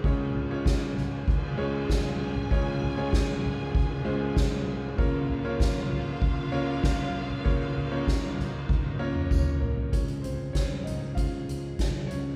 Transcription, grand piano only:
X:1
M:4/4
L:1/16
Q:1/4=97
K:Db
V:1 name="Grand piano"
[A,DFAd]2 z [A,DFAd]4- [A,DFAd] z2 [A,DFAd]4 z2 | [A,DFAd]2 z [A,DFAd]4- [A,DFAd] z2 [A,DFAc]4 z2 | [B,DFBd]2 z [B,DFBd]4- [B,DFBd] z2 [B,DFBd]4 z2 | [B,DFBd]2 z [B,DFBd]4- [B,DFBd] z2 [B,DFBd]4 [B,B]2 |
d2 [Cc]2 [Dd]2 [Ee]2 [Ff]6 [Dd]2 |]
V:2 name="Grand piano" clef=bass
D,6 z8 z2 | D,6 z8 z2 | D,6 z8 z2 | D,6 z8 z2 |
[F,A,D]6 z2 [F,A,D]2 z6 |]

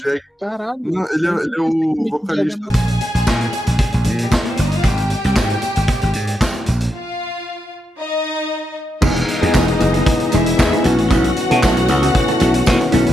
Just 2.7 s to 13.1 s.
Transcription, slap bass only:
X:1
M:4/4
L:1/16
Q:1/4=115
K:Ablyd
V:1 name="Slap bass" clef=bass
B,,,3 B,,, B,,2 z B,,, z B,,, B,,2 z2 G,,,2 | A,,,3 C,, A,,2 z A,,, z A,,, A,,2 z2 B,,,2 | z16 | [K:E] E,,,2 z E,, E,,,2 F,,,2 z2 E,,,2 E,, z B,,, A,,, |
B,,,2 z B,, B,,,2 C,,2 z2 B,,,2 B,, z B,,, G,,, |]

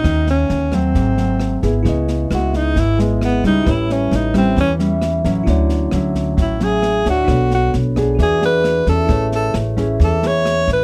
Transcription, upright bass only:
X:1
M:4/4
L:1/8
Q:1/4=133
K:C#m
V:1 name="Upright bass" clef=bass
D,,2 D,,2 G,,,3 G,,, | C,,2 C,,2 G,,,3 C,, | A,,,2 A,,,2 E,,3 A,,, | =D,,2 D,,2 A,,,3 D,, |
B,,,2 B,,,2 E,,3 E,, | A,,,2 A,,,2 E,,3 A,,, |]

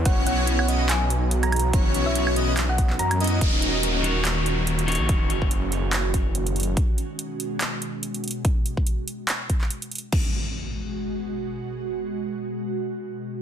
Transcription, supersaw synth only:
X:1
M:4/4
L:1/8
Q:"Swing 16ths" 1/4=143
K:G#m
V:1 name="Supersaw synth"
[B,CEFc]3 [B,CEFd] z4 | [B,CEFc]3 [B,CEFd] z3 [B,CEFd] | [CDd]3 [CDFAf] z4 | z8 |
z8 | z8 | z8 | z8 |]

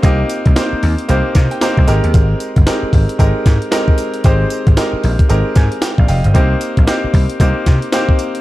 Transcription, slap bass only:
X:1
M:4/4
L:1/16
Q:"Swing 16ths" 1/4=114
K:Cm
V:1 name="Slap bass" clef=bass
C,,2 z C,, z2 E,, z C,, z C, z2 C,, A,,, E,, | A,,,2 z G,,, z2 A,,, z A,,, z A,, z4 z | A,,,2 z A,,, z2 B,,, z A,,, z A,, z2 B,,, F,,, G,,, | C,,2 z B,,, z2 C,, z C,, z C, z4 z |]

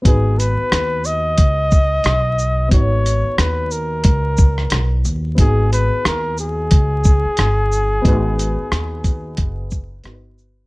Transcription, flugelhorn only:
X:1
M:4/4
L:1/8
Q:"Swing 16ths" 1/4=90
K:G#m
V:1 name="Flugelhorn"
G B2 d4- d | c2 B A4 z | G B A G4- G- | G6 z2 |]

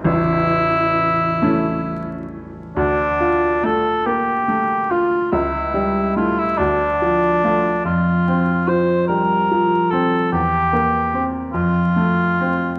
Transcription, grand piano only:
X:1
M:6/8
L:1/8
Q:3/8=47
K:Dm
V:1 name="Grand piano"
[A,,,,A,,,]3 [A,^CE]3 | D,, F A, B, A, F | ^C,, G, [A,E] D,, F, [A,F] | F,, C F, G, F, C |
E,, B, C F,, A, C |]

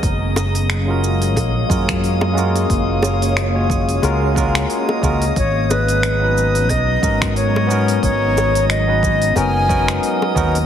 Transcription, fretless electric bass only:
X:1
M:4/4
L:1/8
Q:"Swing 16ths" 1/4=90
K:G#dor
V:1 name="Fretless electric bass" clef=bass
F,,,4 A,,, F,,3 | F,,,4 C,,2 z C,, | G,,,4 B,,, G,,3 | G,,,4 F,,,2 z D,, |]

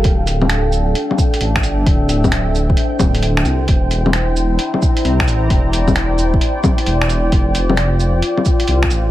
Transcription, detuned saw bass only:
X:1
M:4/4
L:1/8
Q:"Swing 16ths" 1/4=132
K:Dm
V:1 name="Detuned saw bass" clef=bass
D,,,4 z2 A,,, G,,, | D,,,4 z D,,,2 C,, | E,,,4 z2 C,, A,,, | E,,,4 z2 E,,,2 |
F,,,4 z2 C,, A,,, |]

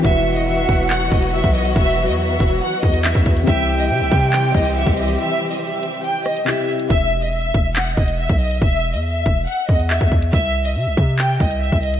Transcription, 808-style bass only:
X:1
M:4/4
L:1/16
Q:1/4=140
K:Em
V:1 name="808-style bass" clef=bass
E,,,6 E,,,4 E,,,3 B,,,3 | E,,,3 E,,3 E,,,2 z2 E,,3 E,,3 | C,,4 C, C,, C,4 C,,3 C,,3 | z16 |
E,,,6 E,,,4 E,,,3 B,,,3 | E,,,3 E,,3 E,,,2 z2 E,,3 E,,3 | C,,4 C, C,, C,4 C,,3 C,,3 |]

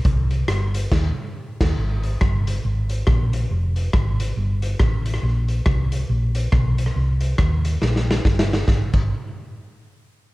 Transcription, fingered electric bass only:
X:1
M:4/4
L:1/8
Q:"Swing" 1/4=139
K:Cphr
V:1 name="Fingered electric bass" clef=bass
C,,2 G,,,2 E,, z2 E,, | A,,,2 G,,,2 A,,,2 B,,,2 | F,,,2 A,,,2 G,,,2 =A,,,2 | B,,,2 C,,2 B,,,2 _C,,2 |
C,,2 E,,2 B,,,2 G,,,2 | A,,, A,,, z6 |]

